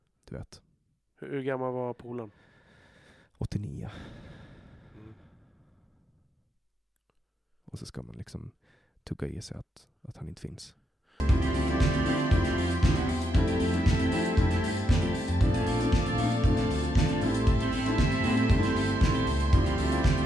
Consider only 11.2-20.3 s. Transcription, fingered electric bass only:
11.29 D2
11.54 D2
11.93 D2
12.06 D3
12.31 D2
12.57 F2
12.83 D2
13.09 E2
13.35 F2
13.60 F2
13.99 F2
14.12 F3
14.37 F2
14.64 G2
15.03 F3
15.28 F2
15.41 A#1
15.67 A#1
16.06 A#1
16.18 A#2
16.44 A#1
16.70 D2
17.21 A1
17.73 A1
18.11 A1
18.24 A2
18.49 G2
18.75 G1
19.01 A1
19.27 C#2
19.53 D2
19.79 D2
20.17 D2

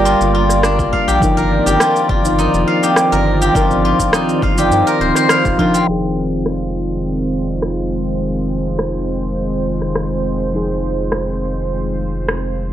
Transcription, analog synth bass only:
Already playing: G1
0.21 G1
1.08 A#1
1.22 G1
1.66 G1
2.09 G1
2.54 F1
3.12 G1
3.55 G1
4.00 G1
4.43 G1
4.71 G2
5.00 D1
5.45 F1
5.88 F1

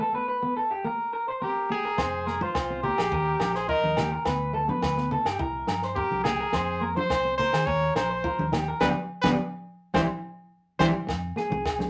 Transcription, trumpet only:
1.43 G4
1.71 G#4
2.43 F4
2.83 G4
3.55 G#4
3.69 A#4
5.95 G4
6.24 G#4
6.97 C5
7.38 C5
7.66 C#5
7.96 C5
8.80 B4
9.22 B4
9.94 C5
10.79 C5

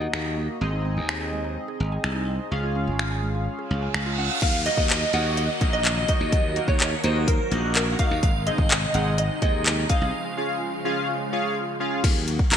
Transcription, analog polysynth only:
Already playing: A#3 D#4 F#4 D#5
0.61 C4 D#4 G#4 D#5
2.51 C#4 F4 G#4 F5
4.66 A#3 D#4 F#4 D#5
5.13 A#3 D#4 F#4 D#5
5.61 A#3 D#4 F#4 D#5
6.08 A#3 D#4 F#4 D#5
6.56 A#3 D#4 F#4 A#4
7.04 A#3 D#4 F#4 D#5
7.51 A#3 D#4 F#4 D#5
7.99 A#3 D#4 F#4 D#5
8.47 C4 D#4 G#4 D#5
8.94 C4 D#4 G#4 D#5
9.42 C4 D#4 G#4 D#5
9.89 C4 D#4 G#4 D#5
10.37 C#4 F4 G#4 F5
10.85 C#4 F4 G#4 F5
11.32 C#4 F4 G#4 F5
11.80 C#4 F4 G#4 F5

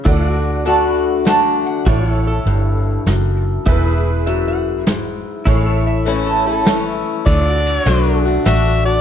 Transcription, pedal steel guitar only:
0.05 E4 A4 D5
0.30 F#4
1.86 F#4 A4 D5
2.09 E4 C#5
3.66 E4 A4 B4
3.87 G#4
5.45 E4 G#4 C#5
5.67 A4
7.26 E4 A4 C#5
7.48 F#4 D5

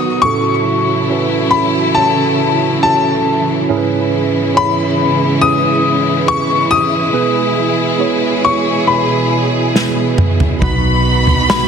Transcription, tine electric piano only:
Already playing: B3 D#4 F#4 A4 A#4 B4 C#5
0.23 A2 C#4 E4 F#4 A4
1.09 C#4 E4 F#4 B4
1.53 C#4 E4 F#4 A4
1.97 C#4 E4 F#4 A4
2.83 C#4 E4 F#4 A4
3.69 G#2 C#4 E4 G#4 A#4
3.77 B4
4.54 C#4 E4 G#4 C#5
4.96 C#4 E4 G#4 B4
5.40 C#4 E4 G#4 B4
6.27 C#4 E4 G#4
7.12 B2 B3 E4 G#4 B4
7.98 B3 E4 G#4 C#5
8.43 B3 E4 G#4 C#5
8.86 B3 E4 G#4 B4
9.74 B3 E4 G#4 B4
10.61 B3 D#4 F#4 B4
11.48 B3 D#4 F#4 B4

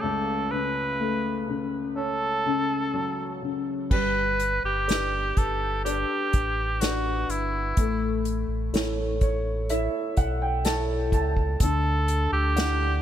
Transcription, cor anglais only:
0.01 A4
0.51 B4
1.97 A4
3.92 B4
4.65 G4
5.38 A4
5.85 G4
6.82 F#4
7.30 E4
11.62 A4
12.33 G4

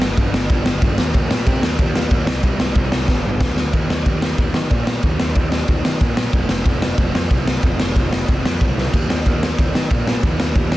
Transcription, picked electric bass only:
0.03 G1
0.17 G1
0.33 G1
0.50 G1
0.65 G1
0.82 G1
0.98 D#2
1.14 D#2
1.30 A#2
1.47 C3
1.62 D#2
1.79 D#2
1.95 D#2
2.11 D#2
2.28 C2
2.43 C2
2.61 C2
2.75 C2
2.93 C2
3.08 G1
3.25 G1
3.41 D2
3.74 D#2
3.90 D#2
4.06 D#2
4.38 D#2
4.56 D#3
4.71 A#2
5.03 D#2
5.21 D#2
5.36 D#2
5.68 D#2
5.86 D#3
6.01 A#2
6.33 F1
6.49 F1
6.66 F1
6.98 F1
7.14 F2
7.31 C2
7.63 F1
7.81 F1
7.96 F1
8.29 F1
8.45 F2
8.61 C2
8.93 D#2
9.11 D#2
9.26 D#2
9.59 D#2
9.75 D#3
9.91 A#2
10.23 D#2
10.40 D#2
10.55 D#2

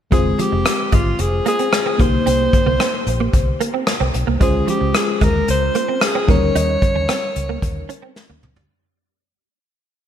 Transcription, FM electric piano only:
0.11 G#3 C4 F4 C5
1.98 A#3 D#4 G4 C5
4.40 G#3 C#4 F4 C5
6.28 G3 C#4 D#4 A#4

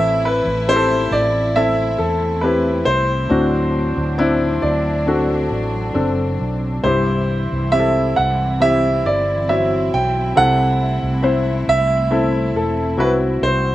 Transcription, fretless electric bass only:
Already playing: A1
0.46 A1
1.11 A1
1.99 E2
2.86 C2
3.31 D2
3.97 D2
4.63 D2
5.51 A1
5.95 F#1
6.40 B1
6.84 C2
7.52 C2
8.18 C2
9.05 G1
9.94 B1
10.37 C2
11.03 C2
11.68 C2
12.54 E1
12.98 C2
13.42 C2

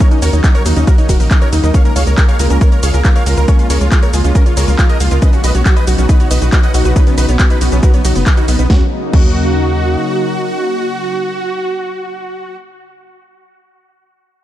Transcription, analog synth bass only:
0.22 D#2
0.33 D#2
0.66 D#2
0.77 D#2
1.09 D#1
1.20 A#1
1.53 D#2
1.63 D#2
1.96 C#2
2.07 C#2
2.39 C#2
2.50 C#2
2.83 C#2
2.94 C#2
3.26 C#2
3.37 C#2
3.70 C#2
3.81 C#2
4.13 C#2
4.24 C#2
4.57 C#2
4.68 C#2
5.00 C#2
5.11 C#2
5.44 B1
5.55 B1
5.87 B1
5.98 B1
6.31 B1
6.42 B1
6.74 B1
6.85 B1
7.18 B1
7.29 B1
7.61 B1
7.72 B1
8.05 B1
8.16 F#1
8.48 B1
8.59 B1
8.70 D#2
9.13 D#2

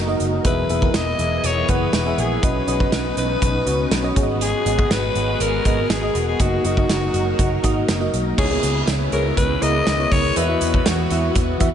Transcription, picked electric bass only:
Already playing: F#1
0.20 F#1
0.45 E1
0.69 E1
0.94 E1
1.19 E1
1.44 E1
1.69 F#1
1.93 E1
2.18 A#1
2.43 B1
2.67 B1
2.92 B1
3.17 B1
3.42 B1
3.66 C#2
3.91 B1
4.16 G#1
4.66 G#1
4.91 G#1
5.15 G#1
5.40 G#1
5.65 G#1
5.90 G#1
6.15 E1
6.39 F#1
6.64 F#1
6.89 F#1
7.14 F#1
7.39 F#1
7.64 G#1
7.89 F#1
8.13 B1
8.38 C#2
8.63 C#2
8.87 C#2
9.12 C#2
9.37 C#2
9.62 C#2
9.87 C#2
10.12 C#2
10.36 E2
10.61 E2
10.86 E2
11.11 E2
11.35 E2
11.61 E2

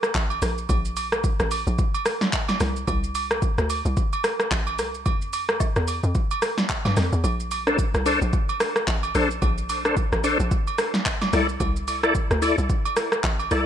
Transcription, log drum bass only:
0.15 A1
0.42 A#1
0.69 A#1
1.40 A1
1.67 A#1
2.61 C2
2.88 C2
3.58 D2
3.85 C2
4.51 A1
4.79 C2
5.06 F2
5.76 E2
6.03 F2
6.85 G2
6.97 F2
7.13 E2
7.24 A#1
7.94 C2
8.22 A#1
8.88 A1
9.15 A#1
9.42 A#1
10.12 A1
10.40 A#1
11.33 C2
11.60 C2
12.31 D2
12.58 C2
13.24 A1
13.51 C2

